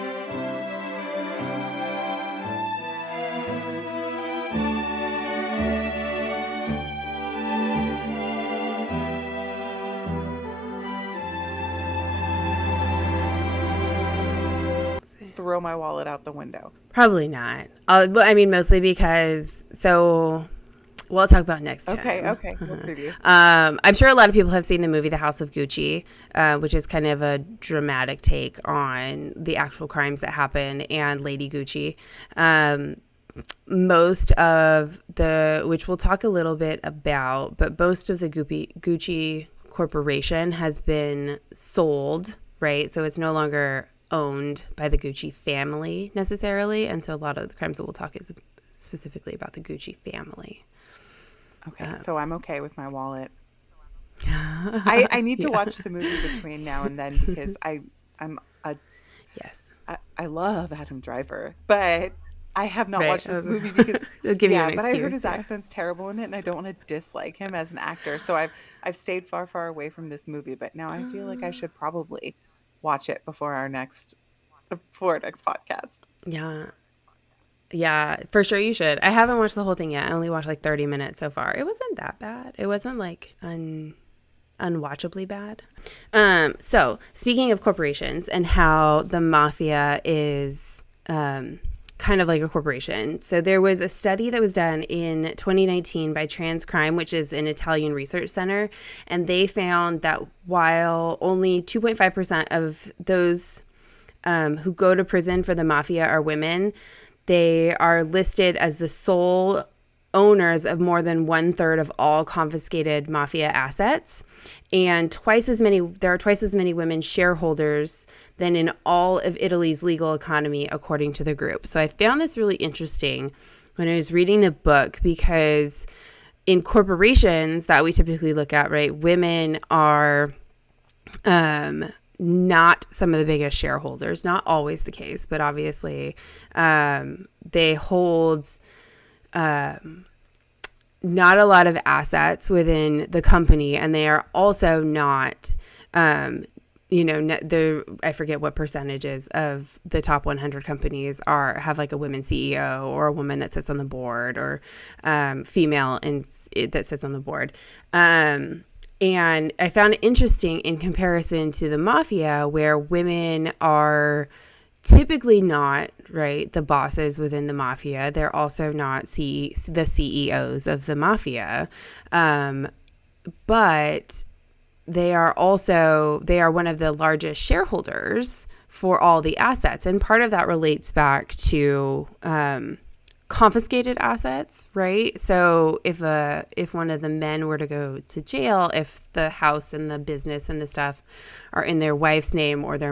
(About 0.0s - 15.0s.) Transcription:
0.00 0.16 A2 soft
0.00 0.28 G3 soft
0.00 0.28 C4 soft
0.00 0.28 G4 soft
0.00 0.28 C5 soft
0.00 0.30 D5 medium
0.29 1.25 C3 soft
0.29 0.64 G3 soft
0.29 0.65 D4 soft
0.29 0.64 E4 soft
0.29 0.64 C5 soft
0.29 1.03 E5 medium
0.65 1.72 G3 soft
0.65 1.72 D4 soft
0.65 1.72 E4 soft
0.65 1.72 C5 soft
1.02 1.39 D5 medium
1.39 2.29 C3 medium
1.39 2.44 G5 medium
1.74 2.42 G3 soft
1.74 2.42 D4 soft
1.74 2.42 E4 soft
1.74 2.42 C5 soft
2.44 3.34 A2 soft
2.44 3.12 A5 medium
2.78 3.81 E3 soft
2.78 3.81 B3 soft
2.78 3.81 E4 soft
2.78 3.81 B4 soft
3.12 3.47 F5 medium
3.47 4.38 A2 medium
3.47 4.18 E5 medium
3.82 4.52 B3 soft
3.82 4.52 E4 soft
3.82 4.52 B4 soft
4.19 4.54 G5 medium
4.53 5.44 D2 medium
4.53 4.87 A3 soft
4.53 4.87 D4 soft
4.53 4.87 F#4 soft
4.53 4.87 D5 soft
4.53 5.24 A5 medium
4.88 5.92 A3 soft
4.88 5.92 D4 soft
4.88 5.92 F#4 soft
4.88 5.91 D5 soft
5.25 5.59 F#5 medium
5.58 6.52 D2 medium
5.58 6.30 E5 medium
5.93 6.65 A3 soft
5.93 6.65 D4 soft
5.93 6.64 F#4 soft
5.93 6.64 D5 soft
6.30 6.66 F#5 medium
6.65 7.61 D2 medium
6.65 7.38 G5 medium
7.02 8.11 A3 soft
7.02 8.11 D4 soft
7.02 8.11 G4 soft
7.02 8.11 B4 soft
7.39 7.75 A5 medium
7.76 8.74 D2 medium
7.76 8.13 G5 medium
8.12 8.88 A3 soft
8.12 8.88 D4 soft
8.12 8.87 G4 soft
8.12 8.87 B4 soft
8.12 8.88 F5 medium
8.88 9.90 E2 medium
8.88 9.27 G3 soft
8.88 9.27 B3 soft
8.88 9.26 G4 soft
8.88 9.26 B4 soft
8.88 10.03 E5 medium
9.27 10.41 G3 soft
9.27 10.41 B3 soft
9.27 9.96 G4 soft
9.27 9.96 B4 soft
10.05 11.04 E2 medium
10.05 10.42 B4 soft
10.43 11.17 G3 soft
10.43 11.17 B3 soft
10.43 10.82 A4 soft
10.82 11.17 G4 soft
10.82 11.16 B5 soft
11.18 14.99 F1 soft
11.18 14.99 F2 soft
11.18 14.99 G3 medium
11.18 14.99 E4 soft
11.18 14.99 G4 soft
11.18 14.99 C5 soft
11.18 13.28 A5 medium
13.32 14.34 G5 medium
14.37 14.99 C5 medium

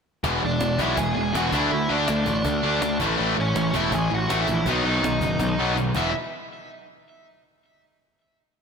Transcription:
0.24 0.39 E1 medium
0.24 0.41 E2 medium
0.24 0.42 B2 medium
0.24 0.42 E3 loud
0.24 0.42 G#3 medium
0.24 0.42 B3 medium
0.24 cajon bass medium
0.42 0.59 E1 medium
0.42 0.59 E2 medium
0.42 0.59 B2 medium
0.42 0.59 E3 medium
0.42 0.60 G#3 medium
0.42 0.79 D4 medium
0.42 0.81 D5 medium
0.61 0.76 E1 medium
0.61 0.77 E2 medium
0.61 0.78 B2 medium
0.61 0.78 E3 medium
0.61 0.78 G#3 medium
0.61 cajon slap loud
0.78 0.94 B1 medium
0.78 0.96 E2 medium
0.78 0.96 B2 medium
0.78 0.97 E3 medium
0.78 0.97 G#3 medium
0.78 0.98 B3 loud
0.78 0.98 E4 medium
0.78 1.00 E5 medium
0.78 cajon bass medium
0.97 1.12 E1 medium
0.97 1.13 E2 medium
0.97 1.13 B2 medium
0.97 1.15 E3 medium
0.97 1.15 G#3 medium
0.97 1.16 G#4 medium
0.97 1.15 G#5 loud
0.97 cajon bass loud
1.15 1.32 E1 medium
1.15 1.32 E2 medium
1.15 1.32 B2 medium
1.15 1.34 E3 medium
1.15 1.34 G#3 medium
1.15 1.34 G#4 medium
1.15 1.37 G#5 medium
1.33 1.50 E1 medium
1.33 1.52 E2 medium
1.33 1.51 B2 loud
1.33 1.52 E3 medium
1.33 1.53 G#3 medium
1.33 1.53 B3 medium
1.33 1.53 F#4 medium
1.33 1.55 F#5 medium
1.33 cajon slap loud
1.52 1.68 D2 loud
1.52 1.70 D3 medium
1.52 1.70 A3 medium
1.52 1.71 D4 loud
1.52 1.89 E4 medium
1.52 1.92 E5 medium
1.52 cajon bass loud
1.72 1.87 D2 medium
1.72 1.87 D3 medium
1.72 1.88 A3 medium
1.89 2.05 D2 medium
1.89 2.06 D3 medium
1.89 2.07 A3 medium
1.89 2.07 D4 medium
1.89 2.27 D5 medium
1.93 2.26 D4 medium
2.08 2.24 D2 loud
2.08 2.24 D3 medium
2.08 2.24 A3 medium
2.08 cajon slap loud
2.26 2.42 A1 medium
2.26 2.43 D3 medium
2.26 2.43 A3 medium
2.26 2.97 D4 medium
2.26 2.97 D5 medium
2.26 cajon bass medium
2.45 2.60 D2 medium
2.45 2.61 D3 medium
2.45 2.62 A3 medium
2.45 cajon bass loud
2.62 2.79 D2 medium
2.62 2.79 D3 medium
2.62 2.80 A3 medium
2.62 2.81 D4 medium
2.81 2.97 D2 medium
2.81 2.98 D3 medium
2.81 2.99 A3 medium
2.81 cajon slap loud
3.00 3.15 A1 medium
3.00 3.17 A2 medium
3.00 3.17 E3 medium
3.00 3.18 A3 loud
3.00 cajon bass medium
3.18 3.34 A1 medium
3.18 3.36 A2 loud
3.18 3.36 E3 medium
3.18 3.36 A3 medium
3.37 3.53 A1 medium
3.37 3.54 A2 medium
3.37 3.54 E3 medium
3.37 3.73 C#5 medium
3.41 3.74 C#4 medium
3.55 3.71 A1 loud
3.55 3.72 A2 medium
3.55 3.72 E3 medium
3.55 cajon slap loud
3.74 3.89 E1 medium
3.74 3.91 A2 medium
3.74 3.91 E3 medium
3.74 3.92 A3 medium
3.74 3.93 E4 medium
3.74 3.94 E5 medium
3.74 cajon bass medium
3.92 4.07 A1 medium
3.92 4.10 A2 medium
3.92 4.10 E3 medium
3.92 4.11 G#4 medium
3.92 4.11 G#5 loud
3.92 cajon bass loud
4.11 4.26 A1 medium
4.11 4.28 A2 medium
4.11 4.28 E3 medium
4.11 4.41 F#5 loud
4.15 4.39 F#4 medium
4.29 4.45 A1 medium
4.29 4.47 A2 medium
4.29 4.47 E3 medium
4.29 4.47 A3 medium
4.29 cajon slap loud
4.42 4.66 E4 medium
4.42 4.69 E5 loud
4.47 4.62 A#1 loud
4.47 4.65 A2 medium
4.47 4.65 E3 medium
4.47 cajon bass medium
4.65 4.80 B1 medium
4.65 4.83 B2 medium
4.65 4.84 D#3 medium
4.65 4.84 F#3 loud
4.65 4.85 B3 medium
4.65 cajon bass medium
4.70 5.75 D#4 medium
4.70 5.75 D#5 medium
4.84 5.00 B1 medium
4.84 5.02 B2 medium
4.84 5.02 D#3 medium
4.84 5.02 F#3 loud
4.84 5.03 B3 loud
5.03 5.17 B1 medium
5.03 5.20 B2 medium
5.03 5.20 D#3 medium
5.03 5.20 F#3 medium
5.03 cajon slap loud
5.21 5.36 F#1 medium
5.21 5.38 B2 medium
5.21 5.38 D#3 medium
5.21 5.39 F#3 medium
5.21 cajon bass medium
5.39 5.54 B1 medium
5.39 5.56 B2 medium
5.39 5.56 D#3 medium
5.39 5.57 F#3 medium
5.39 cajon bass loud
5.57 5.72 B1 medium
5.57 5.75 B2 medium
5.57 5.76 D#3 medium
5.57 5.76 F#3 medium
5.57 5.77 B3 loud
5.75 5.90 B1 medium
5.75 5.93 B2 medium
5.75 5.94 D#3 medium
5.75 5.94 F#3 medium
5.75 cajon slap medium
5.95 6.12 E1 loud
5.95 6.10 E2 loud
5.95 6.11 B2 loud
5.95 6.10 E3 medium
5.95 6.10 G#3 medium
5.95 6.11 B3 loud
5.95 6.11 E4 medium
5.95 6.14 E5 medium
5.95 cajon bass medium

